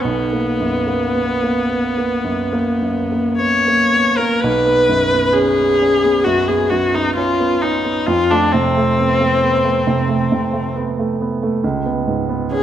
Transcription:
0.02 2.19 B1 soft
0.02 3.38 B3 medium
0.33 0.76 A#3 soft
0.60 1.04 F#2 soft
0.87 1.30 A#3 soft
1.15 1.42 B3 soft
1.43 1.85 A#3 soft
1.70 1.96 B3 soft
1.97 2.41 A#3 soft
2.24 2.69 F#2 soft
2.52 2.99 A#3 soft
2.82 3.28 F#2 soft
3.12 3.56 A#3 soft
3.38 3.66 B3 soft
3.38 4.18 C#5 medium
3.68 4.09 A#3 soft
3.94 4.18 B3 soft
4.17 4.42 A#3 soft
4.17 4.42 A#4 soft
4.41 6.22 B1 soft
4.41 5.34 B4 medium
4.66 5.03 B3 soft
4.89 5.26 F#2 soft
5.14 5.49 B3 soft
5.33 5.58 C#4 soft
5.33 6.25 G#4 medium
5.59 5.94 B3 soft
5.82 6.03 C#4 soft
6.04 6.39 B3 soft
6.24 6.62 F#2 soft
6.24 6.49 F#4 medium
6.48 6.85 B3 soft
6.48 6.71 G#4 medium
6.70 7.08 F#2 soft
6.70 6.96 F#4 medium
6.94 7.31 B3 soft
6.94 7.15 D#4 medium
7.16 7.40 C#4 soft
7.16 7.63 F4 medium
7.40 7.76 B3 soft
7.62 7.85 C#4 soft
7.62 8.08 D#4 medium
7.85 8.08 B3 soft
8.06 9.83 F2 soft
8.06 8.32 F4 medium
8.31 8.67 A3 soft
8.31 8.54 D4 medium
8.52 8.90 C3 soft
8.52 10.76 C4 medium
8.77 9.12 A3 soft
8.99 9.21 B3 soft
9.21 9.56 A3 soft
9.43 9.65 B3 soft
9.65 10.00 A3 soft
9.87 10.23 C3 soft
10.09 10.45 A3 soft
10.32 10.68 C3 soft
10.53 10.89 A3 soft
10.76 10.98 B3 soft
10.99 11.34 A3 soft
11.21 11.43 B3 soft
11.43 11.64 A3 soft
11.64 12.62 C#2 soft
11.86 12.20 B3 soft
12.06 12.42 G#2 soft
12.29 12.62 B3 soft
12.52 12.62 C#4 soft
12.52 12.62 G#4 medium

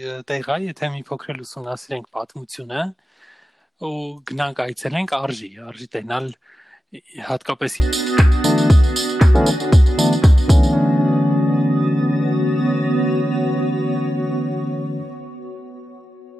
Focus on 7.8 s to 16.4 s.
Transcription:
7.80 10.48 B3 medium
7.80 10.49 D4 medium
7.80 10.49 F#4 medium
7.80 closed hi-hat soft
7.80 tambourine soft
7.93 open hi-hat loud
7.93 tambourine loud
8.06 closed hi-hat soft
8.06 tambourine soft
8.18 kick loud
8.18 clap loud
8.18 closed hi-hat medium
8.18 tambourine medium
8.32 tambourine soft
8.44 8.67 D3 medium
8.44 8.67 E3 medium
8.44 8.67 A3 medium
8.44 8.67 B3 medium
8.44 8.67 D4 medium
8.44 open hi-hat loud
8.44 tambourine loud
8.58 closed hi-hat soft
8.58 tambourine soft
8.70 kick loud
8.70 closed hi-hat medium
8.70 tambourine soft
8.83 tambourine soft
8.96 open hi-hat loud
8.96 tambourine medium
9.09 closed hi-hat soft
9.09 tambourine soft
9.21 kick loud
9.21 clap loud
9.21 tambourine soft
9.35 9.48 D3 medium
9.35 9.48 E3 medium
9.35 9.48 A3 medium
9.35 9.48 B3 medium
9.35 9.48 C#4 loud
9.35 tambourine soft
9.46 open hi-hat loud
9.46 tambourine medium
9.60 tambourine soft
9.72 kick loud
9.72 tambourine medium
9.86 closed hi-hat soft
9.86 tambourine soft
9.98 10.13 D3 medium
9.98 10.13 E3 medium
9.98 10.13 A3 medium
9.98 10.13 B3 medium
9.98 10.13 D4 medium
9.98 open hi-hat loud
9.98 tambourine medium
10.13 tambourine soft
10.24 kick loud
10.24 clap loud
10.24 tambourine soft
10.38 tambourine soft
10.48 14.98 D3 medium
10.48 14.99 E3 medium
10.48 14.99 A3 medium
10.48 14.99 B3 medium
10.48 15.00 B3 medium
10.48 15.00 C#4 medium
10.48 kick loud
10.48 tambourine medium
10.58 15.08 F#4 medium
10.63 tambourine soft
10.91 15.41 C#5 medium

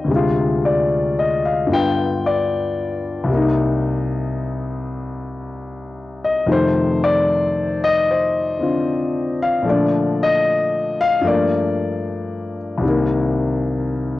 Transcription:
0.00 0.13 D3 medium
0.00 0.11 D#3 soft
0.00 0.11 G3 soft
0.00 0.11 C4 soft
0.00 0.11 D#5 medium
0.00 0.11 F5 medium
0.00 0.11 G5 medium
0.04 1.66 D2 medium
0.04 1.68 C3 medium
0.11 1.70 G#3 medium
0.11 1.71 F4 medium
0.65 1.13 D5 medium
1.19 1.43 D#5 medium
1.45 1.70 F5 medium
1.67 3.27 G2 medium
1.67 3.28 D3 medium
1.67 3.29 B3 soft
1.72 3.30 F4 medium
1.72 2.21 G5 medium
2.26 2.52 D5 medium
3.24 6.44 C2 medium
3.28 6.45 C3 medium
3.28 6.48 A#3 medium
3.35 6.50 D#4 medium
6.24 6.47 D#5 medium
6.46 9.65 F2 medium
6.46 9.65 C3 medium
6.46 9.65 D#3 medium
6.46 9.64 A3 medium
6.52 7.03 C5 medium
7.04 7.78 D5 medium
7.84 8.06 D#5 loud
8.11 9.39 C5 medium
8.59 9.64 D3 soft
8.59 9.65 C4 soft
8.59 9.66 F4 soft
9.43 9.65 F5 medium
9.63 11.22 A#2 medium
9.63 11.22 F3 medium
9.63 11.23 A3 medium
9.68 11.25 D3 medium
9.68 10.20 D5 medium
10.23 10.97 D#5 medium
11.01 11.24 F5 loud
11.21 12.81 G2 medium
11.21 12.82 F3 soft
11.21 12.83 A3 soft
11.27 12.84 A#3 medium
11.27 12.56 D5 medium
12.77 14.19 C2 medium
12.77 14.19 C3 medium
12.85 14.19 D#3 medium
12.85 14.19 A#3 medium

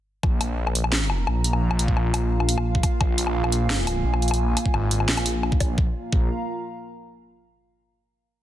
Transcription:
0.22 1.26 A#1 loud
0.22 5.77 A#3 medium
0.22 kick loud
0.22 low woodblock medium
0.30 5.77 F4 medium
0.41 closed hi-hat medium
0.41 low woodblock medium
0.51 5.78 F5 medium
0.67 low woodblock medium
0.74 3.26 A#5 medium
0.74 closed hi-hat medium
0.84 low woodblock medium
0.92 snare loud
1.10 low woodblock medium
1.27 1.78 A#1 loud
1.27 low woodblock medium
1.44 closed hi-hat medium
1.53 low woodblock medium
1.71 low woodblock medium
1.79 2.82 A#1 loud
1.79 closed hi-hat medium
1.88 kick medium
1.97 low woodblock medium
2.14 closed hi-hat medium
2.14 low woodblock medium
2.40 low woodblock medium
2.49 closed hi-hat medium
2.58 low woodblock medium
2.75 kick medium
2.83 kick loud
2.83 closed hi-hat medium
2.83 low woodblock medium
3.00 4.03 A#1 loud
3.00 kick loud
3.00 low woodblock medium
3.16 5.78 G#5 medium
3.16 closed hi-hat medium
3.27 low woodblock medium
3.44 low woodblock medium
3.52 closed hi-hat medium
3.70 snare loud
3.70 low woodblock medium
3.87 closed hi-hat medium
3.87 low woodblock medium
4.04 4.55 A#1 loud
4.14 low woodblock medium
4.22 closed hi-hat soft
4.28 closed hi-hat soft
4.28 low woodblock medium
4.34 closed hi-hat medium
4.57 closed hi-hat medium
4.57 low woodblock soft
4.66 kick medium
4.74 5.07 G#1 loud
4.74 low woodblock medium
4.91 closed hi-hat medium
5.00 low woodblock soft
5.08 5.76 A#1 loud
5.08 snare loud
5.17 closed hi-hat soft
5.17 low woodblock medium
5.26 closed hi-hat medium
5.43 low woodblock medium
5.52 kick medium
5.60 kick loud
5.60 closed hi-hat medium
5.60 low woodblock medium
5.78 5.88 A#1 loud
5.78 7.13 A#3 medium
5.78 kick loud
5.84 7.13 F4 medium
5.89 7.13 F5 medium
5.93 7.13 A#5 medium
6.12 6.29 A#1 loud
6.12 kick loud

